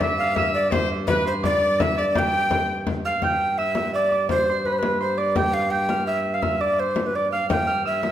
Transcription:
0.00 3.21 G2 medium
0.00 0.17 E5 medium
0.00 0.35 E5 medium
0.00 0.42 C6 medium
0.00 0.54 D6 medium
0.00 0.26 E6 medium
0.00 frame drum medium
0.18 0.36 F5 medium
0.18 0.44 F6 medium
0.18 frame drum soft
0.35 0.53 E5 loud
0.35 0.73 E5 medium
0.35 1.51 E6 medium
0.35 frame drum medium
0.54 0.71 D5 medium
0.54 1.43 D6 medium
0.54 frame drum soft
0.71 0.88 C5 medium
0.71 0.90 C5 medium
0.71 1.15 C6 medium
0.71 frame drum medium
0.90 frame drum soft
1.07 1.24 B4 medium
1.07 1.25 B4 medium
1.07 1.32 B5 medium
1.07 frame drum medium
1.26 1.33 C5 medium
1.26 2.56 C6 medium
1.43 1.83 D5 medium
1.43 1.84 D5 medium
1.43 1.61 D6 medium
1.43 frame drum medium
1.61 1.97 D6 medium
1.61 frame drum soft
1.80 1.97 E5 medium
1.80 2.00 E5 medium
1.80 2.93 E6 medium
1.80 frame drum medium
1.98 2.06 D5 medium
1.98 2.20 D5 medium
1.98 3.19 D6 medium
1.98 frame drum soft
2.15 2.83 G5 medium
2.15 2.75 G5 loud
2.15 3.21 G6 medium
2.15 frame drum medium
2.51 frame drum medium
2.87 frame drum medium
3.05 3.25 F5 medium
3.05 3.65 F6 medium
3.21 7.49 G2 medium
3.21 3.59 G5 loud
3.21 4.29 G6 medium
3.21 frame drum medium
3.40 frame drum soft
3.58 3.94 E5 loud
3.58 3.77 E6 medium
3.58 frame drum soft
3.75 4.91 E6 medium
3.75 frame drum medium
3.94 4.27 D5 medium
3.94 4.11 D6 medium
4.12 5.17 D6 medium
4.12 frame drum soft
4.29 4.67 C5 loud
4.29 4.49 C6 medium
4.29 frame drum medium
4.48 4.72 C6 medium
4.48 frame drum soft
4.65 4.74 B4 medium
4.65 4.79 B5 medium
4.65 frame drum soft
4.73 4.80 C5 medium
4.79 5.01 B4 medium
4.79 5.06 B5 medium
4.83 frame drum medium
5.00 5.19 C5 medium
5.00 6.31 C6 medium
5.18 5.38 D5 medium
5.18 6.40 D6 medium
5.18 frame drum soft
5.36 5.55 G5 medium
5.36 5.71 G6 medium
5.36 frame drum medium
5.54 5.72 F5 medium
5.54 frame drum soft
5.71 6.06 G5 loud
5.71 6.77 G6 medium
5.71 frame drum soft
5.89 6.14 F6 medium
5.89 frame drum medium
6.07 6.35 E5 medium
6.07 6.40 E6 medium
6.25 frame drum soft
6.34 6.44 F5 medium
6.34 6.48 F6 medium
6.42 6.62 E5 medium
6.42 7.38 E6 medium
6.42 frame drum medium
6.61 6.81 D5 medium
6.61 7.16 D6 medium
6.79 7.08 C5 medium
6.79 8.10 C6 medium
6.79 frame drum soft
6.96 frame drum medium
7.07 7.17 B4 medium
7.14 7.31 D5 medium
7.14 8.11 D6 medium
7.14 frame drum soft
7.32 7.48 F5 medium
7.32 7.67 F6 medium
7.49 8.11 G2 medium
7.49 7.83 G5 medium
7.49 8.11 G6 medium
7.49 frame drum medium
7.67 7.91 F6 medium
7.67 frame drum soft
7.85 8.11 E5 medium
7.85 8.04 E6 medium
7.85 frame drum soft
8.03 8.11 E6 medium
8.03 frame drum medium

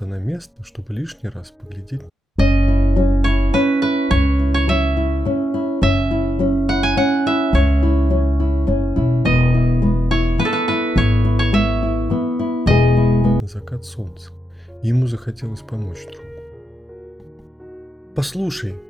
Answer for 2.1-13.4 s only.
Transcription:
2.38 3.49 F#1 medium
2.38 2.90 F#2 medium
2.38 2.96 C#4 medium
2.38 3.94 D#5 medium
2.68 3.25 E4 soft
2.96 3.48 F#3 medium
2.96 3.54 C#4 medium
3.24 3.83 E4 soft
3.24 4.10 C#5 medium
3.53 4.05 C#3 medium
3.53 4.11 C#4 medium
3.53 3.82 B4 medium
3.82 4.13 E4 soft
3.82 5.60 B4 medium
4.10 5.21 C#2 medium
4.10 4.62 F#2 medium
4.10 4.68 C#4 medium
4.10 4.54 C#5 medium
4.39 4.97 E4 soft
4.54 6.20 C#5 medium
4.68 5.19 F#3 medium
4.68 5.26 C#4 soft
4.68 5.82 E5 medium
4.97 5.54 E4 soft
5.25 5.77 C#3 medium
5.25 5.81 C#4 medium
5.54 5.84 E4 medium
5.81 6.92 F#1 medium
5.81 6.33 F#2 medium
5.81 6.40 C#4 medium
5.81 7.26 E5 medium
6.11 6.68 E4 medium
6.39 6.90 F#3 medium
6.39 6.97 C#4 medium
6.69 7.26 E4 soft
6.69 6.97 F#5 medium
6.83 8.13 G#5 medium
6.96 7.48 C#3 medium
6.96 7.54 C#4 medium
6.96 8.37 F#5 medium
7.26 7.56 E4 soft
7.26 8.76 E5 medium
7.53 8.63 C#2 medium
7.53 8.05 F#2 medium
7.53 8.10 C#4 medium
7.53 9.20 C#5 medium
7.83 8.39 E4 soft
8.10 8.62 F#3 soft
8.10 8.67 C#4 soft
8.40 8.96 E4 soft
8.67 8.93 F#1 medium
8.67 9.19 C#3 medium
8.67 9.25 C#4 medium
8.96 9.22 E1 medium
8.96 9.54 E4 soft
9.25 10.35 E1 medium
9.25 9.76 E3 medium
9.25 9.82 B3 medium
9.25 10.80 D#5 medium
9.54 10.10 E4 soft
9.82 10.33 G#3 medium
9.82 10.39 B3 medium
10.11 10.69 E4 soft
10.11 10.97 C#5 medium
10.38 10.90 E3 medium
10.38 10.96 B3 medium
10.38 10.52 B4 medium
10.45 12.35 A4 medium
10.53 10.68 B4 medium
10.68 11.24 E4 soft
10.68 12.45 B4 medium
10.96 12.06 G#1 medium
10.96 11.47 E3 medium
10.96 11.53 B3 medium
10.96 11.39 C#5 medium
11.25 11.82 E4 medium
11.39 13.05 C#5 medium
11.53 12.04 G#3 medium
11.53 12.11 B3 medium
11.53 12.73 E5 medium
11.83 12.39 E4 soft
12.10 12.61 E3 medium
12.10 12.69 B3 medium
12.39 12.69 E4 medium
12.66 13.40 E1 medium
12.66 13.18 E3 medium
12.66 13.23 G#3 medium
12.66 13.24 B3 medium
12.66 12.97 E4 medium
12.66 13.40 D#5 medium
12.70 13.40 G#4 medium
12.97 13.40 E4 medium
13.24 13.40 G#3 medium
13.24 13.40 B3 medium

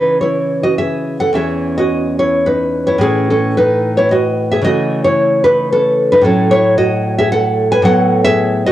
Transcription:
0.00 1.29 C#3 medium
0.00 1.30 E3 medium
0.00 0.20 D#4 medium
0.00 0.20 B4 medium
0.21 0.61 E4 medium
0.21 0.62 C#5 medium
0.63 0.77 F#4 medium
0.63 0.78 D#5 medium
0.78 1.18 G#4 medium
0.78 1.19 E5 medium
1.20 1.34 A4 medium
1.20 1.35 F#5 medium
1.33 2.97 E2 medium
1.33 2.97 E3 medium
1.33 2.97 C#4 medium
1.33 1.77 G#4 medium
1.33 1.77 E5 medium
1.78 2.17 F#4 medium
1.78 2.18 D#5 medium
2.19 2.45 E4 medium
2.19 2.45 C#5 medium
2.46 2.85 D#4 medium
2.46 2.86 B4 medium
2.87 3.01 E4 medium
2.87 3.01 C#5 medium
2.98 4.59 A2 medium
2.98 4.60 E3 medium
2.98 3.28 C#4 medium
2.98 3.28 G#4 loud
3.30 3.56 C#4 medium
3.30 3.56 A4 medium
3.57 3.96 D#4 medium
3.57 3.96 B4 loud
3.97 4.11 E4 medium
3.97 4.11 C#5 medium
4.11 4.49 F#4 medium
4.11 4.50 D#5 loud
4.52 4.65 G#4 medium
4.52 4.64 E5 loud
4.62 6.20 C#3 medium
4.62 6.21 E3 medium
4.62 6.21 A3 medium
4.62 5.03 F#4 medium
4.62 5.03 D#5 loud
5.04 5.43 E4 medium
5.04 5.43 C#5 loud
5.44 5.71 D#4 medium
5.44 5.71 B4 loud
5.72 6.10 C#4 medium
5.72 6.11 A4 loud
6.12 6.25 D#4 medium
6.12 6.24 B4 loud
6.21 7.79 A2 medium
6.21 7.80 F#3 medium
6.21 7.81 A3 medium
6.21 6.50 A4 loud
6.26 6.50 C#4 medium
6.51 6.77 E4 medium
6.51 6.77 C#5 loud
6.78 7.15 F#4 medium
6.78 7.16 D#5 loud
7.18 7.32 G#4 medium
7.18 7.31 E5 loud
7.32 7.70 A4 medium
7.32 7.70 F#5 loud
7.72 7.84 B4 medium
7.72 7.85 G#5 loud
7.82 8.71 A2 medium
7.82 8.71 F#3 medium
7.82 8.71 B3 medium
7.82 8.24 F#5 loud
7.86 8.24 A4 medium
8.25 8.64 G#4 medium
8.25 8.65 E5 loud
8.66 8.71 F#4 medium
8.66 8.71 D#5 loud

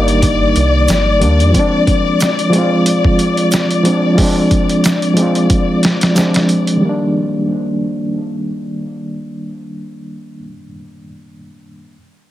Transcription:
0.00 0.53 G1 medium
0.00 1.20 D#3 medium
0.00 1.21 G3 medium
0.00 1.22 A#3 medium
0.00 1.24 D4 medium
0.00 1.21 D#4 medium
0.00 6.83 D5 medium
0.08 closed hi-hat soft
0.22 kick loud
0.22 closed hi-hat medium
0.56 0.88 C2 medium
0.56 closed hi-hat medium
0.88 1.23 G1 medium
0.88 snare loud
0.88 closed hi-hat medium
0.88 shaker medium
1.20 1.41 D#2 loud
1.20 1.50 D#3 medium
1.20 1.51 G3 medium
1.20 1.51 A#3 medium
1.20 closed hi-hat medium
1.24 1.52 D4 medium
1.40 1.53 F2 medium
1.40 closed hi-hat soft
1.51 2.48 F3 medium
1.51 2.49 G#3 medium
1.51 kick loud
1.55 2.51 C4 medium
1.55 closed hi-hat medium
1.59 2.52 D4 medium
1.87 kick medium
1.87 closed hi-hat medium
2.20 snare medium
2.20 closed hi-hat medium
2.20 shaker medium
2.39 closed hi-hat soft
2.50 3.80 F3 medium
2.50 3.82 G#3 medium
2.50 closed hi-hat medium
2.56 3.83 C4 medium
2.56 3.85 F4 medium
2.86 closed hi-hat medium
3.05 kick medium
3.19 closed hi-hat medium
3.37 closed hi-hat soft
3.52 snare loud
3.52 closed hi-hat medium
3.52 shaker medium
3.71 closed hi-hat soft
3.83 4.14 F3 medium
3.83 4.14 G#3 medium
3.83 4.15 C4 medium
3.83 closed hi-hat medium
3.88 4.16 D4 medium
4.15 5.12 F3 medium
4.15 5.13 G#3 medium
4.15 kick medium
4.15 open hi-hat medium
4.20 5.15 C4 medium
4.20 5.16 D4 medium
4.51 kick medium
4.51 closed hi-hat medium
4.69 closed hi-hat soft
4.84 snare loud
4.84 closed hi-hat medium
4.84 shaker medium
5.02 closed hi-hat soft
5.14 6.11 F3 medium
5.14 6.13 G#3 medium
5.14 closed hi-hat medium
5.19 6.14 C4 medium
5.19 6.16 F4 medium
5.35 closed hi-hat soft
5.50 kick loud
5.50 closed hi-hat medium
5.83 snare loud
5.83 closed hi-hat medium
6.01 snare medium
6.01 closed hi-hat medium
6.15 6.78 F3 medium
6.15 6.79 G#3 medium
6.15 6.79 C4 medium
6.15 snare medium
6.15 closed hi-hat medium
6.15 shaker medium
6.19 6.80 D4 medium
6.34 snare loud
6.34 closed hi-hat medium
6.49 closed hi-hat medium
6.67 closed hi-hat soft
6.77 10.37 D#3 medium
6.81 10.42 G3 medium
6.85 10.46 A#3 medium
6.89 10.50 D4 medium

